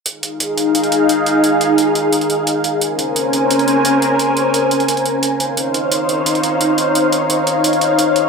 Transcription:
<<
  \new Staff \with { instrumentName = "Analog synth pad" } { \time 4/4 \key f \minor \tempo 4 = 174 << { <aes' f''>1~ | <aes' f''>1 | <des' c'' aes''>1~ | <des' c'' aes''>2.~ <des' c'' aes''>8 <ees' des'' f''>8~ |
<ees' des'' f''>1~ | <ees' des'' f''>1 | } \\ { ees'1~ | ees'1 | bes'1~ | bes'2.~ bes'8 c''8~ |
c''1~ | c''2.~ c''8 aes'8 | } >> }
  \new DrumStaff \with { instrumentName = "Drums" } \drummode { \time 4/4 hh8 hh8 hh8 hh8 hh16 hh16 hh8 hh8 hh8 | hh8 hh8 hh8 hh8 hh16 hh16 hh8 hh8 hh8 | hh8 hh8 hh8 hh8 hh16 hh16 hh8 hh8 hh8 | hh8 hh8 hh8 hh16 hh16 hh16 hh16 hh8 hh8 hh8 |
hh8 hh8 hh8 hh8 hh16 hh16 hh8 hh8 hh8 | hh8 hh8 hh8 hh8 hh16 hh16 hh8 hh8 hh8 | }
>>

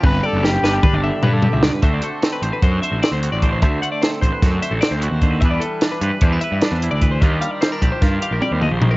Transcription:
<<
  \new Staff \with { instrumentName = "Clean electric guitar" } { \time 9/8 \key d \mixolydian \tempo 4. = 100 b'8 d''8 g'8 b'16 g'16 b'16 d''16 e''8 b'16 a'8 e''16 d''16 b'16 | e''16 d''16 a'8 r16 b'16 c''16 b'16 c''8 e''8 d''16 c''8 d''8 c''16 | e''8 fis''16 d''16 c''16 a'16 c''16 b'16 a'8 e''16 a'16 d''16 c''16 e''16 c''8 b'16 | e''16 d''16 a'8 r16 b'16 c''16 b'16 c''8 e''8 d''16 c''8 d''8 c''16 |
ees''8 f''16 d''16 c''16 bes'16 d''16 c''16 bes'8 f''16 bes'16 d''16 c''16 ees''16 c''8 bes'16 | }
  \new Staff \with { instrumentName = "Trumpet" } { \time 9/8 \key d \mixolydian b'8 a'8 g'2 r4. | r1 r8 | r1 r8 | r1 r8 |
r1 r8 | }
  \new Staff \with { instrumentName = "Clean electric guitar" } { \time 9/8 \key d \mixolydian << { r8 g'4 d'8 d'4 d'8 g'4 | <a c' fis' c''>4 c'8 c''8 fis'8 c''8 c'8 fis'8 c''8 | c''4 c'8 c''8 fis'8 c''8 c'8 fis'8 c''8 | <g d' e' b'>4 d'8 b'8 d'16 e'16 b'8 d'8 e'8 b'8 |
<g d' f' g'>4 c'16 d'16 g'8 f'8 g'2 | } \\ { g,4 g4. d4. g,8 | d8 a2.~ a8 d8 | d8 a2.~ a8 d8 | e8 g2.~ g8 e8 |
ees8 g2~ g8 g8 f8 ees8 | } >> }
  \new Staff \with { instrumentName = "Picked electric bass" } { \clef bass \time 9/8 \key d \mixolydian g,,8 r16 fis,,8. g,,8 r16 g,,8 r16 g,8. cis,8 r16 | d,8 r4 a,,16 r16 fis,8 r16 a,,16 r16 d,8 a,,8. | d,8 r4 a,,16 r16 fis,8 r16 a,,16 r16 d,8 ees,8. | e,8 r4 g,16 r16 e,8 r16 g,16 r16 e,8 d,8. |
ees,8 r4 bes,,16 r16 g,8 r16 bes,,16 r16 ees,8 bes,,8. | }
  \new DrumStaff \with { instrumentName = "Drums" } \drummode { \time 9/8 <bd tommh>4 sn8 sn8 <bd toml>4 tomfh8 tomfh8 sn8 | <hh bd>8 hh8 <hh sn>8 hh8 <hh bd>8 hh8 <hh sn>8 hh8 <hh bd>8 | <hh bd>8 hh8 <hh sn>8 <hh bd>8 <hh bd sn>8 hh8 <hh sn>8 hh8 <hh bd>8 | <hh bd>8 hh8 <hh sn>8 hh8 <hh bd>8 hh8 <hh sn>8 hh8 <hh bd>8 |
<hh bd>8 hh8 <hh sn>8 <hh bd>8 <hh bd sn>8 hh8 tommh8 toml8 tomfh8 | }
>>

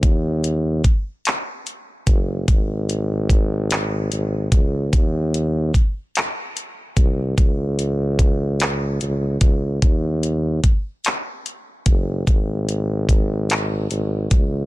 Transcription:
<<
  \new Staff \with { instrumentName = "Tuba" } { \clef bass \time 6/8 \key ees \dorian \tempo 4. = 49 ees,4 ges,,8 r4 ges,,8 | aes,,2 aes,,8 des,8 | ees,4 c,8 r4 c,8 | des,2 des,8 des,8 |
ees,4 ges,,8 r4 ges,,8 | aes,,2 aes,,8 des,8 | }
  \new DrumStaff \with { instrumentName = "Drums" } \drummode { \time 6/8 <hh bd>8 hh8 <hh bd>8 <hc hh>8 hh8 <hh bd>8 | <hh bd>8 hh8 <hh bd>8 <hc hh>8 hh8 <hh bd>8 | <hh bd>8 hh8 <hh bd>8 <hc hh>8 hh8 <hh bd>8 | <hh bd>8 hh8 <hh bd>8 <hc hh>8 hh8 <hh bd>8 |
<hh bd>8 hh8 <hh bd>8 <hc hh>8 hh8 <hh bd>8 | <hh bd>8 hh8 <hh bd>8 <hc hh>8 hh8 <hh bd>8 | }
>>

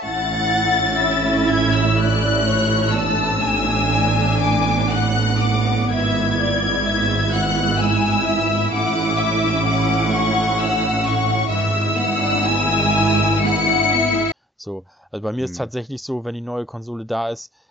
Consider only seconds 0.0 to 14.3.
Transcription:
<<
  \new Staff \with { instrumentName = "Violin section" } { \time 3/4 \key a \major \tempo 4 = 63 a'''4. gis'''16 e'''16 fis'''4 | e'''4. d'''8 fis'''8 d'''8 | gis'''4. fis'''8 e'''4 | d'''4. cis'''8 e'''8 cis'''8 |
e'''2 cis''''4 | }
  \new Staff \with { instrumentName = "Violin section" } { \time 3/4 \key a \major fis''4 e''4 d''8 cis''8 | a''8 gis''4. fis''4 | e''8 d''8 e''8 fis''8 gis''8 e''8 | fis''8 e''8 fis''2 |
e''8 fis''8 gis''4 fis''8 e''8 | }
  \new Staff \with { instrumentName = "Viola section" } { \time 3/4 \key a \major << { e'2. | d'2. | e'2.~ | e'2. |
e'2. | } \\ { cis'2. | b2.~ | b2. | cis'2. |
e16 gis16 b16 d'16 b16 gis16 e16 gis16 b16 d'16 b16 gis16 | } >> }
  \new Staff \with { instrumentName = "Cello section" } { \clef bass \time 3/4 \key a \major a,2.~ | a,2. | gis,2. | a,2. |
gis,2. | }
  \new Staff \with { instrumentName = "Double bass section" } { \clef bass \time 3/4 \key a \major a,,2.~ | a,,2. | gis,,2. | a,,2. |
gis,,2. | }
>>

